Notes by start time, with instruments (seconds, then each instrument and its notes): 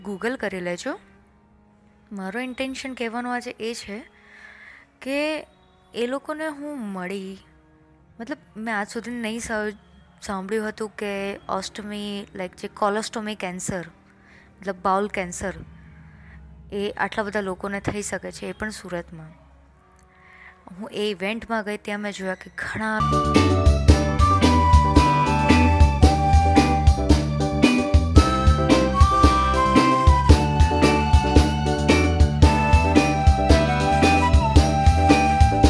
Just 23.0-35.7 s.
Already playing: picked electric bass D2, string section F#5 F#6, flute D6
23.11 reed electric piano D4 F#4 A4 D5 F#5, closed hi-hat, tambourine
23.24 picked electric bass D2, closed hi-hat
23.34 picked electric bass F#2, clean electric guitar A3 D4 F#4 A4, string section E5 E6, snare, closed hi-hat, tambourine
23.49 reed electric piano D4 F#4 A4 D5 F#5, closed hi-hat
23.66 picked electric bass C#2, kick, closed hi-hat, tambourine
23.88 picked electric bass D2, horn section B3 D4 A4, reed electric piano D4 G4 B4 D5 G5, string section D5 D6, kick, snare, closed hi-hat, tambourine
24.19 picked electric bass F#2, flute D6, kick, closed hi-hat, tambourine
24.30 horn section B3 D4 G4, reed electric piano D4 G4 B4 D5 G5
24.41 picked electric bass E2, clean electric guitar B3 D4 G4 B4, flute B5, snare, closed hi-hat, tambourine
24.73 picked electric bass D2, kick, closed hi-hat, tambourine
24.84 reed electric piano D4 G4 B4 D5 G5
24.95 picked electric bass D3, horn section G3 B3 E4, flute B5, kick, snare, closed hi-hat, tambourine
25.26 picked electric bass D2, reed electric piano D4 G4 B4 D5 G5, flute A5, closed hi-hat, tambourine
25.39 closed hi-hat
25.49 picked electric bass E2, clean electric guitar B3 D4 G4 B4, snare, closed hi-hat, tambourine
25.65 reed electric piano D4 G4 B4 D5 G5
25.80 picked electric bass C#2, kick, closed hi-hat, tambourine
26.01 picked electric bass D2, reed electric piano D4 G4 B4 D5 G5, flute G5, kick, snare, closed hi-hat, tambourine
26.33 picked electric bass E2, kick, closed hi-hat, tambourine
26.45 reed electric piano D4 G4 B4 D5 G5
26.56 picked electric bass D2, clean electric guitar B3 D4 G4 B4, snare, closed hi-hat, tambourine
26.87 picked electric bass C2, kick, closed hi-hat, tambourine
26.97 reed electric piano D4 G4 B4 D5 E5
27.09 picked electric bass D2, string section D5 D6, kick, snare, closed hi-hat, tambourine
27.40 reed electric piano D4 G4 B4 D5 G5, closed hi-hat, tambourine
27.52 picked electric bass D2
27.63 clean electric guitar B3 D4 G4 B4, snare, closed hi-hat, tambourine
27.77 reed electric piano D4 G4 B4 D5 G5, muted picked electric bass stroke, closed hi-hat
27.94 picked electric bass E2, kick, closed hi-hat, tambourine
28.15 picked electric bass C2, horn section C4 E4 A4, reed electric piano E4 G4 C5 E5 G5, string section G5 G6, flute E6, kick, snare, closed hi-hat, tambourine
28.47 picked electric bass D2, kick, closed hi-hat, tambourine
28.57 horn section C4 E4 G4, reed electric piano E4 G4 C5 E5 G5
28.69 picked electric bass C2, clean electric guitar C4 E4 G4 C5, snare, closed hi-hat, tambourine
28.94 flute C#6
29.01 picked electric bass B1, flute D6, kick, closed hi-hat, tambourine
29.11 reed electric piano E4 G4 C5 E5 G5
29.23 picked electric bass C2, horn section G3 C4 E4, kick, snare, closed hi-hat, tambourine
29.53 reed electric piano E4 G4 C5 E5 G5, flute C6, closed hi-hat, tambourine
29.65 picked electric bass C2, closed hi-hat
29.75 picked electric bass C3, clean electric guitar C4 E4 G4 C5, snare, closed hi-hat, tambourine
29.90 reed electric piano E4 G4 C5 E5 G5, closed hi-hat
30.07 picked electric bass C#2, flute B5, kick, closed hi-hat, tambourine
30.24 flute B5
30.29 picked electric bass D2, reed electric piano D4 F#4 A4 D5 F#5, string section F#5 F#6, flute A5, kick, snare, closed hi-hat, tambourine
30.60 picked electric bass E2, kick, closed hi-hat, tambourine
30.71 reed electric piano D4 F#4 A4 D5 F#5
30.82 picked electric bass D2, clean electric guitar D4 F#4 A4 D5, snare, closed hi-hat, tambourine
31.13 picked electric bass C2, kick, closed hi-hat, tambourine
31.24 reed electric piano D4 F#4 A4 D5 F#5, snare
31.35 picked electric bass D2, kick, snare, closed hi-hat, tambourine
31.65 reed electric piano D4 F#4 A4 D5 F#5, closed hi-hat, tambourine
31.78 picked electric bass D2, closed hi-hat
31.88 picked electric bass E2, clean electric guitar D4 F#4 A4 D5, reed electric piano A5, snare, closed hi-hat, tambourine
32.04 reed electric piano D4 F#4 A4 D5 F#5, closed hi-hat
32.20 picked electric bass D2, kick, closed hi-hat, tambourine
32.42 picked electric bass D2, horn section B3 D4 A4, reed electric piano D4 G4 B4 D5 G5, string section E5 E6, flute A5, kick, snare, closed hi-hat, tambourine
32.73 picked electric bass E2, kick, closed hi-hat, tambourine
32.84 horn section B3 D4 G4, reed electric piano D4 G4 B4 D5 G5
32.95 picked electric bass D2, clean electric guitar D4 G4 B4 D5, flute G5, snare, closed hi-hat, tambourine
33.27 picked electric bass C2, kick, closed hi-hat, tambourine
33.38 reed electric piano D4 G4 B4 D5 E5
33.49 picked electric bass D2, horn section G3 B3 E4, flute E5, kick, snare, closed hi-hat, tambourine
33.68 flute F#5
33.79 reed electric piano D4 G4 B4 D5 G5, closed hi-hat, tambourine
33.85 flute G5
33.91 picked electric bass D2, closed hi-hat
34.02 picked electric bass E2, clean electric guitar D4 G4 B4 D5, flute G5, snare, closed hi-hat, tambourine
34.17 reed electric piano D4 G4 B4 D5 G5, closed hi-hat
34.21 flute B5
34.34 picked electric bass C#2, kick, closed hi-hat, tambourine
34.39 flute A5
34.55 picked electric bass D2, reed electric piano D4 G4 B4 D5 G5, flute G5, kick, snare, closed hi-hat, tambourine
34.86 picked electric bass E2, kick, closed hi-hat, tambourine
34.97 reed electric piano D4 G4 B4 D5 G5
35.09 picked electric bass D2, clean electric guitar D4 G4 B4 D5, snare, closed hi-hat, tambourine
35.40 picked electric bass A1, kick, closed hi-hat, tambourine
35.51 reed electric piano D4 G4 B4 D5 G5
35.63 picked electric bass B1, kick, snare, closed hi-hat, tambourine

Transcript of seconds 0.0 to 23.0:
ગૂગલ કરી લેજો. મારો ઇન્ટેન્શન કહેવાનો આજે એ છે કે એ લોકોને હું મળી. મતલબ મેં આજ સુધી નહીં સાંભળ્યું હતું કે ઓસ્ટમી લાઈક જે કોલોસ્ટોમી કેન્સર, મતલબ બાઉલ કેન્સર, એ આટલા બધા લોકોને થઈ શકે છે એ પણ સુરતમાં. હું એ ઇવેન્ટમાં ગઈ ત્યાં મેં જોયા કે ઘણા